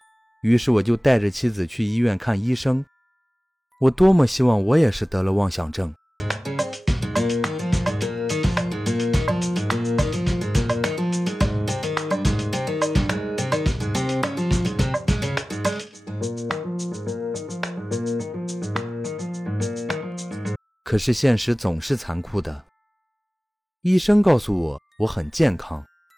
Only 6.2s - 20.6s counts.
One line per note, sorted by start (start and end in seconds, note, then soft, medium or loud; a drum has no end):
6.30 finger snap loud
6.30 closed hi-hat medium
6.30 shaker soft
6.45 6.59 C#3 medium
6.59 6.72 C4 medium
6.59 closed hi-hat soft
6.59 low woodblock medium
6.59 shaker medium
6.73 closed hi-hat soft
6.73 shaker soft
6.87 kick loud
6.87 closed hi-hat medium
6.87 shaker soft
7.02 7.15 G#2 medium
7.15 7.43 A#2 loud
7.15 closed hi-hat soft
7.15 low woodblock medium
7.15 shaker medium
7.29 closed hi-hat soft
7.29 shaker soft
7.44 7.57 D#3 loud
7.44 finger snap medium
7.44 closed hi-hat medium
7.44 shaker soft
7.59 7.86 F3 medium
7.59 shaker soft
7.73 kick loud
7.73 closed hi-hat soft
7.73 shaker medium
7.86 8.00 G#2 medium
7.86 closed hi-hat soft
7.86 low woodblock medium
7.86 shaker soft
8.01 8.28 A#2 loud
8.01 closed hi-hat soft
8.01 shaker soft
8.29 8.42 D#3 medium
8.29 closed hi-hat soft
8.29 shaker medium
8.43 8.70 F3 medium
8.43 kick loud
8.43 closed hi-hat soft
8.43 shaker soft
8.46 shaker soft
8.48 shaker soft
8.51 shaker soft
8.53 shaker soft
8.55 finger snap medium
8.55 closed hi-hat soft
8.55 low woodblock medium
8.55 shaker soft
8.57 shaker soft
8.71 8.84 G#2 medium
8.86 9.13 A#2 loud
8.86 closed hi-hat soft
8.86 shaker medium
9.00 closed hi-hat soft
9.00 shaker soft
9.13 9.27 D#3 loud
9.13 kick loud
9.13 closed hi-hat medium
9.13 shaker soft
9.28 9.55 F3 medium
9.28 low woodblock medium
9.42 closed hi-hat soft
9.42 shaker medium
9.56 9.69 G#2 medium
9.56 closed hi-hat soft
9.56 shaker soft
9.70 9.98 A#2 loud
9.70 finger snap medium
9.70 closed hi-hat medium
9.70 shaker soft
9.85 shaker soft
9.98 10.12 D#3 medium
9.98 kick medium
9.98 closed hi-hat soft
9.98 low woodblock medium
9.98 shaker medium
10.12 10.40 F3 medium
10.12 closed hi-hat soft
10.12 shaker soft
10.26 kick medium
10.26 closed hi-hat medium
10.26 shaker soft
10.41 10.54 G#2 medium
10.41 shaker soft
10.55 10.82 A#2 medium
10.55 kick medium
10.55 closed hi-hat medium
10.55 shaker medium
10.69 closed hi-hat soft
10.69 low woodblock medium
10.69 shaker soft
10.84 10.96 D#3 medium
10.84 finger snap medium
10.84 closed hi-hat medium
10.84 shaker soft
10.98 11.25 F3 medium
11.13 closed hi-hat soft
11.13 shaker medium
11.26 11.39 G#2 medium
11.26 closed hi-hat soft
11.26 shaker soft
11.40 11.67 G#2 loud
11.40 kick loud
11.40 closed hi-hat medium
11.40 low woodblock medium
11.40 shaker soft
11.68 11.81 C3 loud
11.68 closed hi-hat soft
11.68 shaker medium
11.83 12.10 D#3 medium
11.83 closed hi-hat soft
11.83 shaker soft
11.97 finger snap loud
11.97 closed hi-hat medium
11.97 shaker soft
12.10 12.23 G2 medium
12.10 low woodblock medium
12.10 shaker soft
12.25 12.52 G#2 loud
12.25 kick loud
12.25 closed hi-hat soft
12.25 shaker medium
12.39 closed hi-hat soft
12.39 shaker soft
12.53 12.66 C3 loud
12.53 closed hi-hat medium
12.53 shaker soft
12.67 12.94 D#3 medium
12.82 closed hi-hat medium
12.82 low woodblock medium
12.82 shaker medium
12.95 13.08 G2 medium
12.95 kick medium
12.95 closed hi-hat soft
12.95 shaker soft
13.09 13.37 G#2 loud
13.09 finger snap loud
13.09 shaker soft
13.38 13.51 C3 loud
13.38 closed hi-hat soft
13.38 shaker medium
13.52 13.66 D#3 medium
13.52 closed hi-hat soft
13.52 low woodblock medium
13.52 shaker soft
13.66 kick loud
13.66 closed hi-hat medium
13.66 shaker soft
13.80 13.93 G#2 medium
13.80 shaker soft
13.95 14.22 C3 loud
13.95 closed hi-hat soft
13.95 shaker medium
14.09 closed hi-hat soft
14.09 shaker soft
14.23 finger snap loud
14.23 closed hi-hat medium
14.23 low woodblock medium
14.23 shaker soft
14.37 14.64 F3 medium
14.37 shaker soft
14.51 kick loud
14.51 closed hi-hat soft
14.51 shaker medium
14.65 14.78 G#2 medium
14.65 closed hi-hat soft
14.65 shaker soft
14.79 14.92 C3 loud
14.79 kick medium
14.79 closed hi-hat medium
14.79 shaker soft
14.94 low woodblock medium
14.94 shaker soft
15.08 15.21 G#3 medium
15.08 kick loud
15.08 closed hi-hat medium
15.08 shaker medium
15.22 15.35 C#3 loud
15.22 closed hi-hat soft
15.22 shaker soft
15.37 finger snap loud
15.37 closed hi-hat medium
15.37 shaker soft
15.50 15.63 G#2 medium
15.50 shaker soft
15.65 15.77 G#3 loud
15.65 closed hi-hat soft
15.65 low woodblock medium
15.65 shaker medium
15.69 closed hi-hat soft
15.72 closed hi-hat soft
15.76 closed hi-hat soft
15.79 closed hi-hat soft
15.79 shaker soft
15.83 closed hi-hat soft
15.87 closed hi-hat soft
15.94 shaker soft
16.07 16.20 G#2 medium
16.21 16.48 A#2 medium
16.21 shaker medium
16.37 shaker soft
16.50 16.62 D#3 medium
16.50 finger snap medium
16.50 shaker soft
16.64 16.91 F3 medium
16.79 shaker medium
16.91 17.04 G#2 medium
16.91 shaker soft
17.06 17.33 A#2 medium
17.06 shaker soft
17.34 17.47 D#3 medium
17.34 shaker medium
17.48 17.75 F3 medium
17.48 shaker soft
17.63 finger snap medium
17.63 shaker soft
17.77 17.90 G#2 medium
17.91 18.18 A#2 medium
17.91 shaker medium
18.06 shaker soft
18.19 18.32 D#3 medium
18.19 shaker soft
18.34 18.61 F3 medium
18.48 shaker medium
18.62 18.74 G#2 medium
18.62 shaker soft
18.75 19.02 A#2 medium
18.75 finger snap medium
18.75 shaker soft
19.04 19.17 D#3 medium
19.04 shaker medium
19.19 19.45 F3 medium
19.19 shaker soft
19.34 shaker soft
19.46 19.59 G#2 medium
19.60 19.87 A#2 medium
19.60 shaker medium
19.76 shaker soft
19.89 20.02 D#3 medium
19.89 finger snap medium
19.89 shaker soft
20.02 20.30 F3 medium
20.18 shaker medium
20.31 20.44 G#2 medium
20.31 shaker soft
20.45 20.56 G#2 medium
20.45 shaker soft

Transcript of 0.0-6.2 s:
于是我就带着妻子去医院看医生。我多么希望我也是得了妄想症，